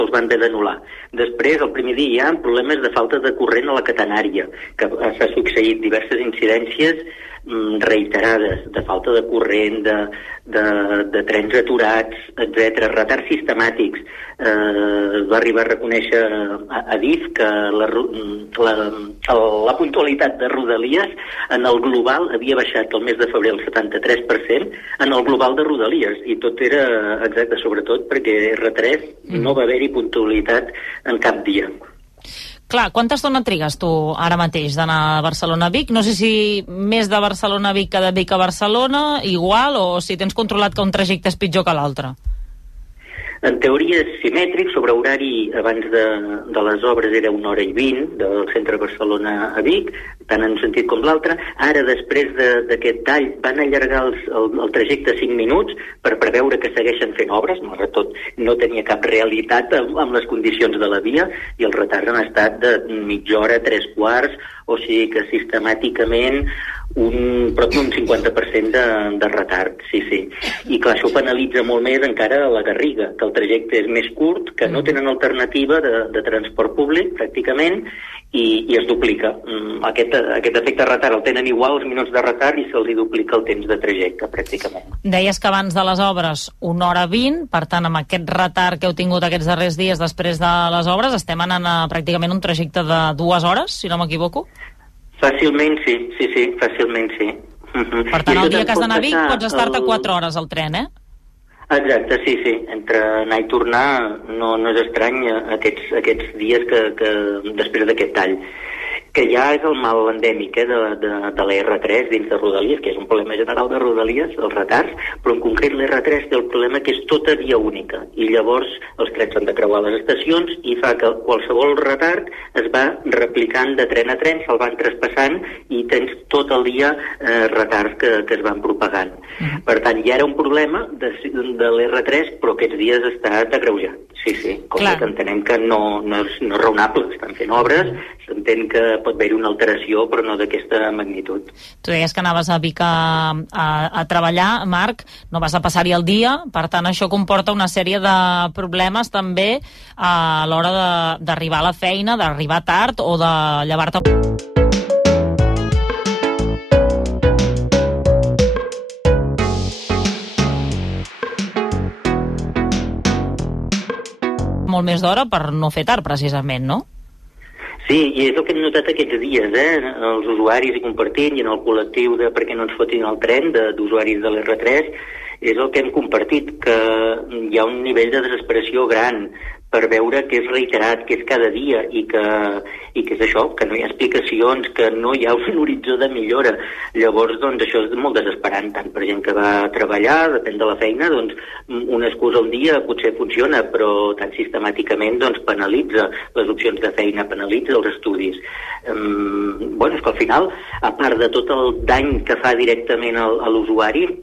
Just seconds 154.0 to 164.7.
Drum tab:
HH |xxx-xxx-xxx-xxx-|xxx-xxx-xxx-xxx-|x-x-x-x-x-x-x-x-|x-x-x-x-x-x-x-x-|
SD |----o-o----ro---|----o-o---or----|----o-o----ro---|----o-o---or----|
BD |o--o----o-o-----|o--o----o-o---o-|----------------|----------------|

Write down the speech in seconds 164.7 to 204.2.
molt més d'hora per no fer tard, precisament, no? Sí, i és el que hem notat aquests dies, eh? els usuaris i compartint, i en el col·lectiu de perquè no ens fotin el tren de- d'usuaris de l'R3, és el que hem compartit, que hi ha un nivell de desesperació gran per veure que és reiterat, que és cada dia i que, i que és això, que no hi ha explicacions, que no hi ha un horitzó de millora. Llavors, doncs, això és molt desesperant, tant per gent que va treballar, depèn de la feina, doncs, una excusa al dia potser funciona, però tan sistemàticament doncs, penalitza les opcions de feina, penalitza els estudis. Um, bueno, és que al final, a part de tot el dany que fa directament al, a l'usuari,